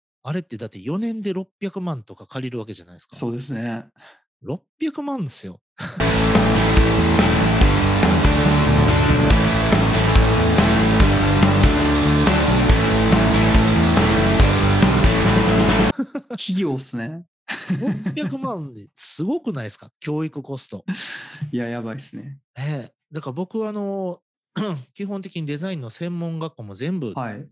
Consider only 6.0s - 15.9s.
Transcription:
Already playing: A2 E3 A3 C#4 E4
6.13 A1, crash
6.35 A1, snare, crash
6.55 A1 A2 E3 A3 C#4 E4, crash
6.67 snare
6.77 A1, kick, crash
6.97 E2, crash
7.18 E1 A2 E3 A3 C#4 E4, snare, crash
7.40 A1, crash
7.59 G1 G2 D3 G3 B3 D4, kick, crash
7.82 G1, crash
8.03 E2, snare, crash
8.23 D2 D3 F#3 A3 D4, kick, crash
8.45 D2, snare
8.66 D2, high tom
8.78 high tom
8.87 D2 D3 F#3 A3 D4, mid tom
9.09 B1, floor tom
9.20 floor tom
9.29 A1 A2 E3 A3 C#4 E4, kick, crash
9.51 A1, crash
9.72 A1, snare, crash
9.93 A1 A2 E3 A3 C#4 E4, crash
10.05 snare
10.15 A1, kick, crash
10.37 E2, crash
10.57 E1 A2 E3 A3 C#4 E4, snare, crash
10.69 snare
10.79 A1, crash
10.99 G1 G2 D3 G3 B3 D4, kick, crash
11.20 G1, crash
11.41 G1, snare, crash
11.63 D2 D3 F#3 A3 D4, kick, crash
11.83 D2, crash
12.06 D2, crash
12.26 D2 D3 F#3 A3 D4, snare, crash
12.48 B1, crash
12.70 A1 A2 E3 A3 C#4 E4, kick, crash
12.91 A1, crash
13.11 A1, snare, crash
13.32 A1 E3 A3 C#4 E4, crash
13.37 A2
13.54 A1, kick, crash
13.76 E2, crash
13.97 E1 A2 E3 A3 C#4 E4, snare, crash
14.17 F#1, crash
14.39 G1 G2 D3 G3 B3 D4, kick, crash
14.61 G1, crash
14.82 B1, snare, crash
15.03 A1 A2 E3 A3 C#4 E4, kick, crash
15.15 snare
15.25 A1, snare
15.36 snare
15.47 A1, snare
15.58 snare
15.67 A1 A2 E3 A3 C#4 E4, snare
15.79 snare

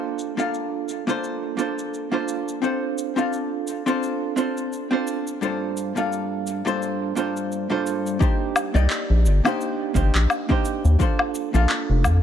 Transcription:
Already playing: A#3 D4 F4 A4 C5
0.19 shaker
0.37 A#3 D4 F4 A4 F5, shaker
0.54 shaker
0.89 shaker
1.07 A#3 D4 F4 A4 C5, shaker
1.24 shaker
1.57 A#3 D4 F4 A4 C5, shaker
1.79 shaker
1.94 shaker
2.12 A#3 D4 F4 A4 C5
2.28 shaker
2.48 shaker
2.62 C4 D4 F4 A4 C5, shaker
2.98 shaker
3.16 C4 D4 F4 A4 F5, shaker
3.33 shaker
3.67 shaker
3.86 C4 D4 F4 A4 C5, shaker
4.03 shaker
4.36 C4 D4 F4 A4 C5, shaker
4.58 shaker
4.73 shaker
4.91 C4 D4 F4 A4 C5
5.08 shaker
5.27 shaker
5.41 G2 A#3 D4 F4 A4 C5, shaker
5.77 shaker
5.96 G2 A#3 D4 F4 A4 F5, shaker
6.12 shaker
6.47 shaker
6.65 G2 A#3 D4 F4 A4 C5, shaker
6.82 shaker
7.15 G2 A#3 D4 F4 A4 C5, shaker
7.37 shaker
7.52 shaker
7.69 G2 A#3 D4 F4 A4 C5
7.87 shaker
8.06 shaker
8.19 A#3 D4 D#4 G4 C5, kick, shaker
8.56 low woodblock, shaker
8.74 C2 A#3 D#4 G4 D5 D#5, shaker
8.90 clap, shaker
9.10 A#1
9.25 G1, shaker
9.45 A#3 D4 D#4 G4 C5, low woodblock, shaker
9.61 shaker
9.94 G1 A#3 D4 D#4 G4 C5, kick, shaker
10.15 A#1, clap, shaker
10.30 low woodblock, shaker
10.49 A#3 D4 D#4 G4 C5, kick
10.65 shaker
10.85 D#2, shaker
10.99 A#3 D4 F4 A4 C5, kick, shaker
11.19 low woodblock
11.35 shaker
11.54 A#1 A#3 D4 F4 A4 F5, shaker
11.69 clap, shaker
11.89 F1
12.04 F2, kick, low woodblock, shaker

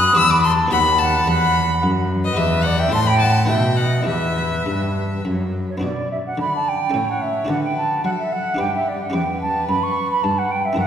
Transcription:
Already playing: F#2 B3 A4 B4 D#6 F#6
0.13 E2 B3 G4 B4 B5 E6
0.18 E2
0.30 B5 D6
0.44 A5 C6
0.68 D#2 B3 F#4 B4 B5
0.72 D#2 F#5
0.98 F#5 A5
1.27 E2 F#5 B5
1.83 F#2
2.24 B4 D#5
2.33 B3 G4 B4 E5
2.38 E2 B4
2.64 D5 F#5
2.79 E5 G5
2.88 C4 E4 A4
2.92 A2 A5 C6
3.07 G5 B5
3.19 F#5 A5
3.45 B2 B3 D#4 A4 E5 G5
3.50 B2
3.76 D#5 F#5
4.03 B3 E4 G4 E5
4.07 E2 B4
4.66 G2
5.25 F#2
5.70 C#5
5.78 B3 D4 F#4
5.83 B2 D5
6.11 E5
6.27 F#5
6.37 D3 D5 B5
6.56 A5
6.68 G5
6.90 C#4 A4
6.94 A2 C#5
7.10 F#5
7.22 E5
7.45 D4 F#4 A4 B4
7.49 D3 F#5
7.64 G5
7.77 A5
8.04 F#3 A4 F#5
8.19 E5
8.33 F#5
8.54 D4 G4 B4
8.59 G2 G4 G5
8.75 E5
8.88 D5
9.03 F#5
9.10 C#4 G4 B4
9.14 E2 G5
9.41 A5
9.68 F#2 B5
9.83 C#6
10.11 B5
10.23 G2 A5
10.38 F#5
10.51 G5
10.65 E5
10.73 C#4 E4 A#4
10.77 F#2 A#4 F#5

